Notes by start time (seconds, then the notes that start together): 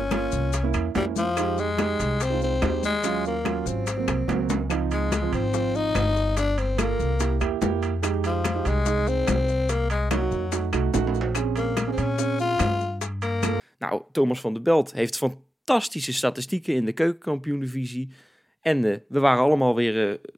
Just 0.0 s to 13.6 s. Already playing: G1 C#4
0.11 A#3 C#4 F4, high bongo, high conga, high timbale, low timbale, claves, maracas
0.32 C2, high bongo, high conga, maracas
0.53 high bongo, high conga, high timbale, maracas
0.63 A#3 C#4 E4
0.74 E2, high bongo, high conga, high timbale, claves, maracas
0.95 F2 G3 A#3 C#4 E4, high bongo, low bongo, high conga, high timbale, low timbale, maracas
1.16 F3, high bongo, high conga, maracas
1.37 G#3 D#4 G4, high bongo, high conga, high timbale, claves, maracas
1.58 G#3, high conga, maracas
1.78 G#3 D#4 G4, high bongo, high conga, high timbale, low timbale, claves, maracas
2.00 C2, high bongo, high conga, high timbale, maracas
2.20 C4, high bongo, high conga, high timbale, maracas
2.30 G#3 D#4 F4
2.41 C4, high bongo, high conga, maracas
2.61 D#2 G#3 D#4 G4, high bongo, low bongo, high conga, high timbale, low timbale, claves, maracas
2.83 G#3, high bongo, high conga, maracas
3.04 F#3 C#4 F4, high bongo, high conga, high timbale, maracas
3.25 A#3, high conga, maracas
3.44 F#3 C#4 F4, high bongo, high conga, high timbale, low timbale, claves, maracas
3.61 A#3
3.66 G#1 C4, high bongo, high conga, maracas
3.87 high bongo, high conga, high timbale, maracas
3.97 F#3 A#3 C4
4.08 C2, high bongo, high conga, high timbale, claves, maracas
4.28 C#2 F#3 A#3 C4, low bongo, high conga, high timbale, low timbale, maracas
4.49 low bongo, high conga, high timbale, maracas
4.69 F3 C4 D#4, high bongo, high conga, high timbale, claves, maracas
4.91 G#3, high conga, high timbale, maracas
5.12 high bongo, high conga, high timbale, low timbale, claves, maracas
5.22 F3 C4 F4
5.33 G#1 C4, high bongo, high conga, high timbale, maracas
5.53 F3 C4 F4, high bongo, high conga, maracas
5.75 D#4, high bongo, high conga, maracas
5.95 G1, high bongo, low bongo, high conga, high timbale, low timbale, claves, maracas
6.16 high bongo, high conga, maracas
6.37 D4, high bongo, high conga, high timbale, maracas
6.58 C4, high conga, high timbale, maracas
6.77 A#3 F4 A4, high bongo, high conga, high timbale, low timbale, claves, maracas
6.88 A#3 F4 A4
6.99 C2, high bongo, high conga, maracas
7.19 A#3 E4 G4, high bongo, high conga, high timbale, maracas
7.40 E2 A#3 E4 G4 E5, high bongo, high conga, high timbale, claves, maracas
7.61 F2 A#3 E4 G4 G5, high bongo, low bongo, high conga, low timbale, maracas
7.82 high bongo, high conga, high timbale, maracas
8.03 G#3 D#4 G4, high bongo, high conga, high timbale, claves, maracas
8.24 F3, high conga, high timbale, maracas
8.44 high bongo, high conga, high timbale, low timbale, claves, maracas
8.54 G#3 D#4 G4
8.65 C2 G#3, high bongo, high conga, high timbale, maracas
8.86 G#3 D#4 G#4, high bongo, high conga, maracas
9.07 C4, high bongo, high conga, maracas
9.27 C2, high bongo, low bongo, high conga, high timbale, low timbale, claves, maracas
9.48 high bongo, maracas
9.69 A#3, high bongo, high conga, high timbale, maracas
9.90 G#3, high conga, high timbale, maracas
10.11 F#3 A#3 D#4 F#4, high bongo, high conga, high timbale, low timbale, claves, maracas
10.21 A#3 D#4 F#4
10.31 F2, high bongo, high conga, maracas
10.52 A3 D#4 F#4, high bongo, high conga, high timbale, maracas
10.72 C2 A3 D#4 F#4, high bongo, high conga, high timbale, claves, maracas
10.93 A#1 A3 D#4 F#4, high bongo, low bongo, high conga, high timbale, maracas
11.07 high timbale
11.14 high bongo, high conga, maracas
11.21 low timbale
11.34 C4 C#4 G#4, high bongo, high conga, high timbale, claves, maracas
11.56 A#3, high conga, high timbale, maracas
11.77 high bongo, high conga, high timbale, low timbale, claves, maracas
11.87 C4 C#4 G#4
11.92 C4
11.98 A#2 C#4, high bongo, high conga, high timbale, maracas
12.19 C4 C#4 G#4, high bongo, high conga, maracas
12.39 F4, high bongo, high conga, maracas
12.59 G2, high bongo, low bongo, high conga, high timbale, low timbale, claves, maracas
12.81 high bongo, high conga, maracas
13.01 high bongo, high conga, high timbale, maracas
13.22 A#3, high conga, high timbale, maracas
13.42 A#3 F4 A4, high bongo, high conga, high timbale, low timbale, claves, maracas
13.53 A#3 F4 A4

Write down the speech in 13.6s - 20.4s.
Nou, Thomas van der Belt heeft fantastische statistieken in de keukenkampioen-divisie. En eh, we waren allemaal weer eh,